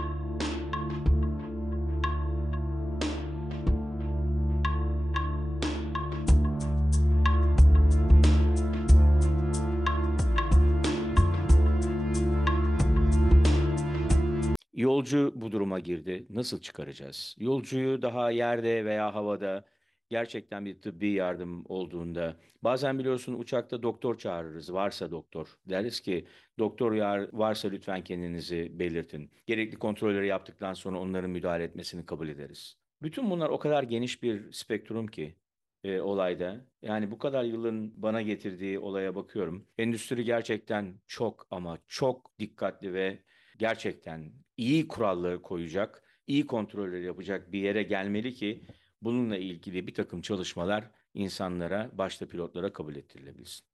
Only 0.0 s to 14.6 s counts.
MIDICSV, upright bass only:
0, 0, Header, 1, 2, 480
1, 0, Start_track
1, 0, Key_signature, -1, "minor"
1, 0, Tempo, 652174
1, 781, Time_signature, 4, 2, 24, 8
1, 10712, End_track
2, 0, Start_track
2, 0, Title_t, "Upright bass"
2, 0, Program_c, 0, 32
2, 0, Note_on_c, 0, 38, 74
2, 759, Note_off_c, 0, 38, 0
2, 778, Note_on_c, 0, 38, 77
2, 2679, Note_off_c, 0, 38, 0
2, 2698, Note_on_c, 0, 38, 81
2, 4599, Note_off_c, 0, 38, 0
2, 4624, Note_on_c, 0, 38, 99
2, 5563, Note_off_c, 0, 38, 0
2, 5580, Note_on_c, 0, 38, 88
2, 5933, Note_off_c, 0, 38, 0
2, 5961, Note_on_c, 0, 38, 88
2, 6522, Note_off_c, 0, 38, 0
2, 6542, Note_on_c, 0, 38, 98
2, 7482, Note_off_c, 0, 38, 0
2, 7738, Note_on_c, 0, 38, 89
2, 8200, Note_off_c, 0, 38, 0
2, 8219, Note_on_c, 0, 41, 84
2, 8436, Note_off_c, 0, 41, 0
2, 8458, Note_on_c, 0, 38, 97
2, 9400, Note_off_c, 0, 38, 0
2, 9419, Note_on_c, 0, 38, 93
2, 9773, Note_off_c, 0, 38, 0
2, 9796, Note_on_c, 0, 38, 89
2, 10360, Note_off_c, 0, 38, 0
2, 10379, Note_on_c, 0, 38, 98
2, 10712, Note_off_c, 0, 38, 0
2, 10712, End_track
0, 0, End_of_file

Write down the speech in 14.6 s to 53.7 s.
Yolcu bu duruma girdi. Nasıl çıkaracağız? Yolcuyu daha yerde veya havada gerçekten bir tıbbi yardım olduğunda bazen biliyorsun uçakta doktor çağırırız. Varsa doktor. Deriz ki doktor yar varsa lütfen kendinizi belirtin. Gerekli kontrolleri yaptıktan sonra onların müdahale etmesini kabul ederiz. Bütün bunlar o kadar geniş bir spektrum ki e, olayda. Yani bu kadar yılın bana getirdiği olaya bakıyorum. Endüstri gerçekten çok ama çok dikkatli ve gerçekten iyi kuralları koyacak, iyi kontrolleri yapacak bir yere gelmeli ki bununla ilgili bir takım çalışmalar insanlara, başta pilotlara kabul ettirilebilsin.